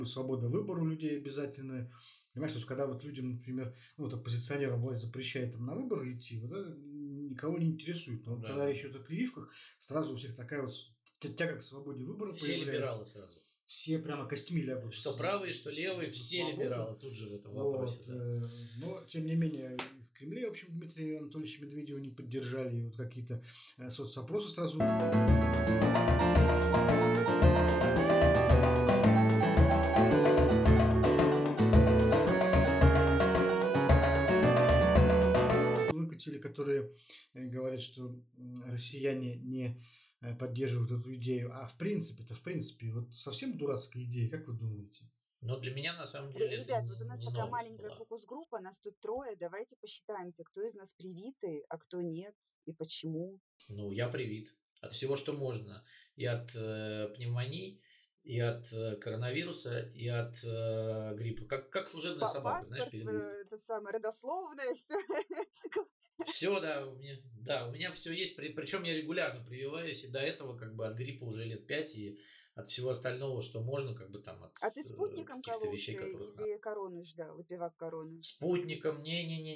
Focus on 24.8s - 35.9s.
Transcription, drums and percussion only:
24.87 pandeiro, maracas
25.00 pandeiro
25.12 pandeiro, maracas
25.28 pandeiro, maracas, surdo
25.42 pandeiro, maracas
25.53 pandeiro, maracas
25.67 pandeiro, maracas
25.81 pandeiro, maracas, surdo
25.95 pandeiro, tamborim, maracas
26.08 pandeiro, tamborim, surdo
26.20 pandeiro, maracas
26.35 pandeiro, tamborim, maracas, surdo
26.49 pandeiro, tamborim, maracas
26.62 pandeiro, maracas
26.74 pandeiro, tamborim, maracas
26.89 pandeiro, tamborim, maracas, surdo
27.03 pandeiro, maracas
27.15 pandeiro, maracas
27.28 pandeiro, maracas
27.42 pandeiro, tamborim, maracas, surdo
27.56 pandeiro, tamborim, maracas
27.69 pandeiro, maracas
27.81 pandeiro, tamborim, maracas
27.96 pandeiro, maracas, surdo
28.10 pandeiro, tamborim, maracas
28.22 pandeiro, tamborim, surdo
28.35 pandeiro, maracas
28.50 pandeiro, tamborim, maracas, surdo
28.63 pandeiro, tamborim, maracas
28.76 pandeiro, maracas
28.89 pandeiro, tamborim, maracas
29.04 pandeiro, tamborim, maracas, surdo
29.18 pandeiro, maracas
29.30 pandeiro, maracas
29.42 pandeiro, maracas
29.57 pandeiro, tamborim, maracas, surdo
29.71 pandeiro, tamborim, maracas
29.83 pandeiro, maracas
29.96 pandeiro, tamborim, maracas
30.12 pandeiro, maracas, surdo
30.25 pandeiro, tamborim, maracas
30.38 pandeiro, tamborim, maracas, surdo
30.50 pandeiro, maracas
30.66 pandeiro, tamborim, maracas, surdo
30.80 pandeiro, tamborim, maracas
30.91 pandeiro
31.04 pandeiro, tamborim, maracas
31.19 pandeiro, tamborim, maracas, surdo
31.33 pandeiro, maracas
31.46 pandeiro, maracas
31.58 pandeiro, maracas
31.73 pandeiro, tamborim, maracas, surdo
31.87 pandeiro, tamborim, maracas
31.99 pandeiro, maracas
32.12 pandeiro, tamborim, maracas
32.27 pandeiro, maracas, surdo
32.41 pandeiro, tamborim, maracas
32.53 pandeiro, tamborim, maracas, surdo
32.66 pandeiro, maracas
32.81 pandeiro, tamborim, maracas, surdo
32.95 pandeiro, tamborim, maracas
33.07 pandeiro, maracas
33.20 pandeiro, tamborim, maracas
33.35 pandeiro, tamborim, maracas, surdo
33.49 pandeiro, maracas
33.61 pandeiro, maracas
33.75 pandeiro, maracas
33.89 pandeiro, tamborim, maracas, surdo
34.03 pandeiro, tamborim, maracas
34.15 pandeiro
34.28 pandeiro, tamborim, maracas
34.43 pandeiro, maracas, surdo
34.57 pandeiro, tamborim, maracas
34.69 pandeiro, tamborim, maracas, surdo
34.81 pandeiro, maracas
34.95 pandeiro, tamborim, maracas, surdo
35.10 pandeiro, tamborim, maracas
35.22 pandeiro, maracas
35.35 pandeiro, tamborim, maracas
35.50 pandeiro, tamborim, maracas, surdo
35.64 pandeiro, maracas
35.76 pandeiro, maracas
35.88 pandeiro, maracas

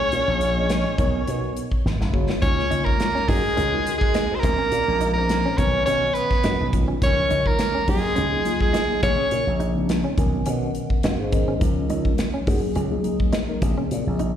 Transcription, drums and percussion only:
0.12 closed hi-hat
0.41 closed hi-hat
0.69 snare, closed hi-hat
0.98 kick, closed hi-hat
1.27 closed hi-hat
1.57 closed hi-hat
1.72 kick
1.86 snare
2.01 snare
2.14 kick
2.30 snare
2.42 kick, closed hi-hat
2.59 snare
2.71 closed hi-hat
2.86 kick
3.00 snare, closed hi-hat
3.16 snare
3.28 kick, open hi-hat
3.57 closed hi-hat
3.86 closed hi-hat
4.01 kick
4.14 snare, closed hi-hat
4.43 kick, closed hi-hat
4.72 closed hi-hat
5.01 closed hi-hat
5.29 snare, closed hi-hat
5.58 kick, closed hi-hat
5.86 closed hi-hat
6.15 closed hi-hat
6.31 kick, snare
6.43 snare, closed hi-hat
6.73 kick, closed hi-hat
7.02 kick, closed hi-hat
7.30 closed hi-hat
7.46 kick
7.59 snare, closed hi-hat
7.88 kick, open hi-hat
8.16 closed hi-hat
8.45 closed hi-hat
8.60 kick
8.74 snare, closed hi-hat
9.03 kick, closed hi-hat
9.31 closed hi-hat
9.60 closed hi-hat
9.89 snare, closed hi-hat
10.18 kick, closed hi-hat
10.46 closed hi-hat
10.75 closed hi-hat
10.90 kick
11.03 snare, closed hi-hat
11.32 kick, closed hi-hat
11.61 kick, closed hi-hat
11.90 closed hi-hat
12.05 kick
12.18 snare, closed hi-hat
12.47 kick, open hi-hat
12.75 closed hi-hat
13.04 closed hi-hat
13.20 kick
13.33 snare, closed hi-hat
13.62 kick, closed hi-hat
13.91 closed hi-hat
14.19 closed hi-hat

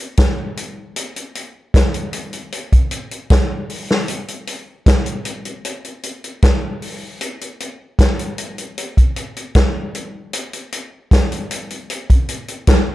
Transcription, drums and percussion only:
0.17 kick, snare, closed hi-hat
0.57 closed hi-hat
0.96 closed hi-hat
1.16 closed hi-hat
1.35 closed hi-hat
1.74 kick, snare, closed hi-hat
1.94 closed hi-hat
2.13 closed hi-hat
2.33 closed hi-hat
2.52 closed hi-hat
2.72 kick, closed hi-hat
2.91 closed hi-hat
3.11 closed hi-hat
3.30 kick, snare, closed hi-hat
3.70 open hi-hat
3.91 snare
4.08 closed hi-hat
4.28 closed hi-hat
4.47 closed hi-hat
4.86 kick, snare, closed hi-hat
5.06 closed hi-hat
5.25 closed hi-hat
5.45 closed hi-hat
5.65 closed hi-hat
5.85 closed hi-hat
6.03 closed hi-hat
6.24 closed hi-hat
6.42 kick, snare, closed hi-hat
6.82 open hi-hat
7.21 closed hi-hat
7.41 closed hi-hat
7.60 closed hi-hat
7.99 kick, snare, closed hi-hat
8.19 closed hi-hat
8.38 closed hi-hat
8.58 closed hi-hat
8.78 closed hi-hat
8.97 kick, closed hi-hat
9.16 closed hi-hat
9.36 closed hi-hat
9.55 kick, snare, closed hi-hat
9.95 closed hi-hat
10.33 closed hi-hat
10.53 closed hi-hat
10.72 closed hi-hat
11.11 kick, snare, closed hi-hat
11.32 closed hi-hat
11.51 closed hi-hat
11.71 closed hi-hat
11.90 closed hi-hat
12.10 kick, closed hi-hat
12.29 closed hi-hat
12.48 closed hi-hat
12.67 kick, snare, closed hi-hat

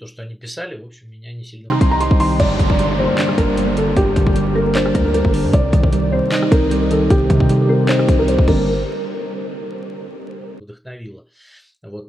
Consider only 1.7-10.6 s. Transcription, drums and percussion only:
1.72 cross-stick
1.81 kick, closed hi-hat
2.01 closed hi-hat
2.11 kick
2.20 open hi-hat
2.40 kick, closed hi-hat, crash
2.59 kick, closed hi-hat
2.70 kick
2.79 closed hi-hat
3.18 clap, closed hi-hat
3.29 cross-stick
3.38 kick, closed hi-hat
3.57 closed hi-hat
3.77 closed hi-hat
3.97 kick, closed hi-hat
4.16 kick, closed hi-hat
4.27 kick
4.36 closed hi-hat
4.75 clap, closed hi-hat
4.86 cross-stick
4.95 kick, closed hi-hat
5.14 closed hi-hat
5.25 kick
5.34 open hi-hat
5.53 kick, closed hi-hat
5.73 kick, closed hi-hat
5.84 kick
5.93 closed hi-hat
6.32 clap, closed hi-hat
6.42 cross-stick
6.52 kick, closed hi-hat
6.71 closed hi-hat
6.91 closed hi-hat
7.10 kick, closed hi-hat
7.30 kick, closed hi-hat
7.40 kick
7.49 closed hi-hat
7.89 clap, closed hi-hat
7.99 cross-stick
8.08 kick, closed hi-hat
8.28 closed hi-hat
8.38 kick
8.48 kick, crash

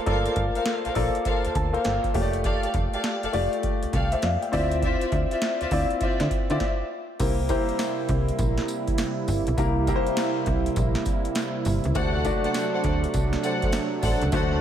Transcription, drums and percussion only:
0.06 kick, closed hi-hat
0.26 closed hi-hat
0.36 kick, closed hi-hat
0.55 closed hi-hat
0.66 snare, closed hi-hat
0.85 closed hi-hat
0.95 kick, open hi-hat
1.15 closed hi-hat
1.25 kick, closed hi-hat
1.45 closed hi-hat
1.55 kick, closed hi-hat
1.74 closed hi-hat
1.84 snare, closed hi-hat
2.04 kick, closed hi-hat
2.14 kick, open hi-hat
2.33 closed hi-hat
2.44 kick, closed hi-hat
2.63 closed hi-hat
2.74 kick, closed hi-hat
2.93 closed hi-hat
3.04 snare, closed hi-hat
3.23 closed hi-hat
3.33 open hi-hat
3.53 closed hi-hat
3.63 kick, closed hi-hat
3.83 closed hi-hat
3.93 kick, closed hi-hat
4.12 closed hi-hat
4.22 snare, closed hi-hat
4.42 closed hi-hat
4.53 kick, open hi-hat
4.71 closed hi-hat
4.82 kick, closed hi-hat
5.01 closed hi-hat
5.12 kick, closed hi-hat
5.31 closed hi-hat
5.42 snare, closed hi-hat
5.61 closed hi-hat
5.71 kick, open hi-hat
5.91 closed hi-hat
6.01 kick, closed hi-hat
6.20 snare, closed hi-hat
6.31 kick, closed hi-hat
6.50 closed hi-hat
6.60 kick, snare
7.20 kick, closed hi-hat, crash, tambourine
7.49 kick, closed hi-hat, tambourine
7.69 closed hi-hat
7.79 snare, closed hi-hat, tambourine
8.09 kick, closed hi-hat
8.29 closed hi-hat
8.39 kick, closed hi-hat, tambourine
8.58 snare
8.68 closed hi-hat, tambourine
8.87 kick, closed hi-hat
8.98 snare, closed hi-hat, tambourine
9.28 kick, open hi-hat, tambourine
9.47 closed hi-hat
9.58 kick, closed hi-hat, tambourine
9.87 kick, closed hi-hat, tambourine
10.07 closed hi-hat
10.17 snare, closed hi-hat, tambourine
10.46 kick, closed hi-hat
10.66 closed hi-hat
10.76 kick, closed hi-hat, tambourine
10.95 snare
11.05 kick, closed hi-hat, tambourine
11.25 closed hi-hat
11.35 snare, closed hi-hat, tambourine
11.65 open hi-hat, tambourine
11.84 closed hi-hat
11.95 kick, closed hi-hat, tambourine
12.25 kick, closed hi-hat, tambourine
12.44 closed hi-hat
12.54 snare, closed hi-hat, tambourine
12.84 kick, closed hi-hat
13.04 closed hi-hat
13.14 kick, closed hi-hat, tambourine
13.33 snare
13.43 closed hi-hat, tambourine
13.62 kick, closed hi-hat
13.72 snare, closed hi-hat, tambourine
14.03 kick, open hi-hat, tambourine
14.21 closed hi-hat
14.32 kick, closed hi-hat, tambourine

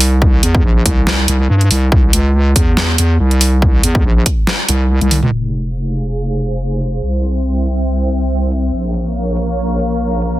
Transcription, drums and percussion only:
0.00 open hi-hat
0.22 kick
0.43 closed hi-hat
0.55 kick
0.86 kick, closed hi-hat
1.07 snare
1.28 closed hi-hat
1.61 closed hi-hat
1.71 open hi-hat
1.92 kick
2.13 closed hi-hat
2.56 kick, closed hi-hat
2.77 snare
2.98 closed hi-hat
3.31 closed hi-hat
3.41 open hi-hat
3.62 kick
3.83 closed hi-hat
3.95 kick
4.26 kick, closed hi-hat
4.47 snare
4.69 closed hi-hat
5.01 closed hi-hat, high tom
5.11 open hi-hat, mid tom
5.23 mid tom
5.54 closed hi-hat
5.96 closed hi-hat
6.39 closed hi-hat
6.81 closed hi-hat
7.24 closed hi-hat
7.66 closed hi-hat
8.09 closed hi-hat
8.52 closed hi-hat
8.94 closed hi-hat
9.37 closed hi-hat
9.79 closed hi-hat
10.22 closed hi-hat

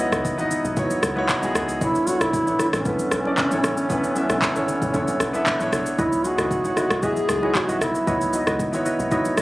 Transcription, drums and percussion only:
0.12 cross-stick, shaker
0.25 kick, shaker
0.38 high conga, shaker
0.51 low conga, shaker
0.65 shaker
0.77 kick, low conga, shaker
0.91 high conga, shaker
1.03 cross-stick, high conga, shaker
1.17 high conga
1.29 kick, clap, shaker
1.43 high conga, shaker
1.55 cross-stick, high conga, low conga, shaker
1.69 shaker
1.81 kick, low conga, shaker
1.95 shaker
2.07 high conga, shaker
2.21 cross-stick, shaker
2.33 kick, shaker
2.47 high conga, shaker
2.59 cross-stick, low conga, shaker
2.73 cross-stick, shaker
2.85 kick, low conga, shaker
2.99 high conga, shaker
3.11 cross-stick, high conga, shaker
3.25 high conga
3.37 kick, clap, shaker
3.51 high conga, shaker
3.64 cross-stick, high conga, low conga, shaker
3.77 shaker
3.90 kick, low conga, shaker
4.04 shaker
4.16 high conga, shaker
4.30 cross-stick, shaker
4.42 kick, clap, shaker
4.56 shaker
4.68 low conga, shaker
4.82 kick, shaker
4.94 kick, low conga, shaker
5.08 high conga, shaker
5.20 cross-stick, high conga, shaker
5.34 high conga, shaker
5.46 kick, clap, shaker
5.60 high conga, shaker
5.72 cross-stick, high conga, low conga, shaker
5.86 shaker
5.99 kick, low conga, shaker
6.12 shaker
6.24 high conga, shaker
6.38 cross-stick, shaker
6.51 kick, shaker
6.64 high conga, shaker
6.77 cross-stick, low conga, shaker
6.90 cross-stick, shaker
7.03 kick, low conga, shaker
7.16 high conga, shaker
7.29 cross-stick, high conga, shaker
7.43 high conga
7.55 kick, clap, shaker
7.69 high conga, shaker
7.81 cross-stick, high conga, low conga, shaker
7.95 shaker
8.07 kick, low conga, shaker
8.21 shaker
8.33 high conga, shaker
8.47 cross-stick, shaker
8.59 kick, shaker
8.73 high conga, shaker
8.86 low conga, shaker
9.00 shaker
9.11 kick, low conga, shaker
9.25 high conga, shaker
9.37 cross-stick, high conga, shaker

